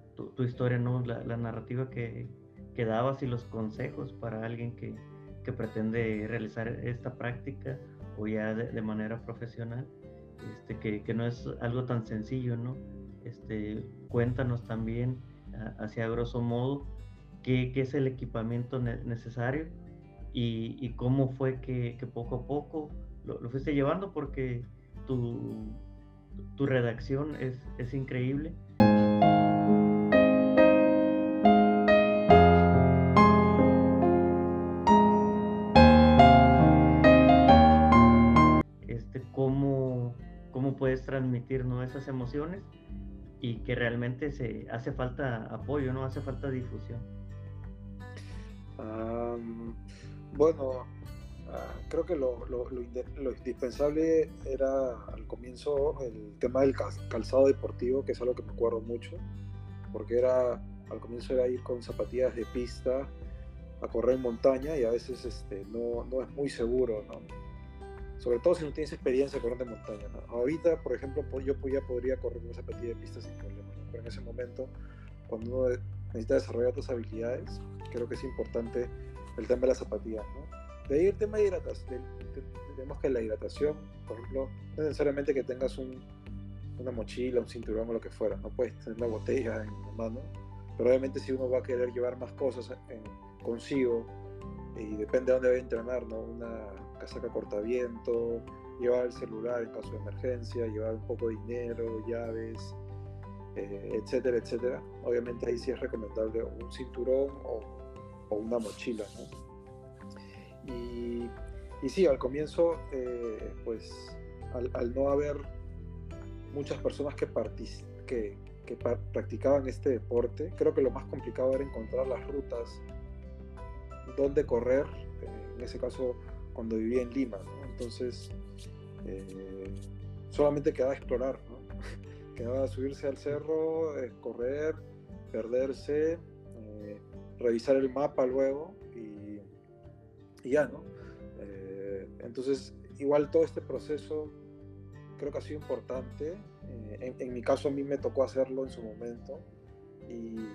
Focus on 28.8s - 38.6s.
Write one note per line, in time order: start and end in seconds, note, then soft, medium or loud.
28.80 32.27 G#2 soft
28.80 30.54 C5 soft
28.80 29.19 G#5 medium
29.22 30.98 D#3 soft
29.22 30.15 F5 medium
29.67 31.41 G#3 soft
30.12 31.84 C4 soft
30.12 30.56 D#5 medium
30.57 32.27 D#4 soft
30.57 32.27 C5 soft
30.57 31.41 D#5 medium
31.43 32.28 G#3 soft
31.43 31.85 F5 medium
31.88 32.32 D#5 medium
32.29 35.70 F2 medium
32.29 33.99 G#4 medium
32.29 33.19 F5 medium
32.73 34.42 C3 soft
33.16 34.85 G#3 soft
33.16 34.86 G#5 medium
33.16 34.94 C6 medium
33.59 35.28 C4 soft
34.02 35.71 F4 medium
34.87 35.72 G#3 soft
34.87 35.77 A#5 medium
35.75 37.43 D#2 medium
35.75 37.44 C5 medium
35.75 36.15 G#5 loud
36.17 37.43 C3 soft
36.17 37.08 F5 loud
36.59 37.44 D#3 medium
37.04 37.46 C4 soft
37.04 37.26 D#5 medium
37.29 37.49 F5 medium
37.48 38.61 D#2 medium
37.48 38.61 C#5 medium
37.48 37.88 G5 medium
37.91 38.61 A#2 soft
37.91 38.35 C6 medium
38.35 38.61 D#3 soft
38.35 38.61 C6 medium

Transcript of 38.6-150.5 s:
este, cómo, cómo puedes transmitir ¿no? esas emociones y que realmente se hace falta apoyo, no hace falta difusión. bueno, Ah, creo que lo, lo, indispensable era al comienzo el tema del calzado deportivo, que es algo que me acuerdo mucho, porque era al comienzo era ir con zapatillas de pista a correr en montaña y a veces este, no, no es muy seguro, ¿no? sobre todo si no tienes experiencia corriendo en montaña. Ahorita, por ejemplo, yo ya podría correr con zapatilla de pista sin problema, pero en ese momento, cuando uno necesita desarrollar otras habilidades, creo que es importante el tema de la zapatilla. ¿no? De ahí el tema de hidratación, tenemos que la hidratación, por ejemplo, no necesariamente que tengas un, una mochila, un cinturón o lo que fuera, no puedes tener la botella en la mano, pero obviamente si uno va a querer llevar más cosas consigo, y depende de dónde vaya a entrenar, ¿no? Una casaca cortaviento, llevar el celular en caso de emergencia, llevar un poco de dinero, llaves, eh, etcétera, etcétera. Obviamente ahí sí es recomendable un cinturón o, una mochila, ¿no? Y, sí, al comienzo, eh, pues al, no haber muchas personas que, que, que practicaban este deporte, creo que lo más complicado era encontrar las rutas dónde correr, eh, en ese caso cuando vivía en Lima, entonces eh, solamente quedaba explorar, quedaba subirse al cerro, eh, correr, perderse, revisar el mapa luego y, ya, ¿no? entonces, igual todo este proceso creo que ha sido importante. En, en, mi caso a mí me tocó hacerlo en su momento y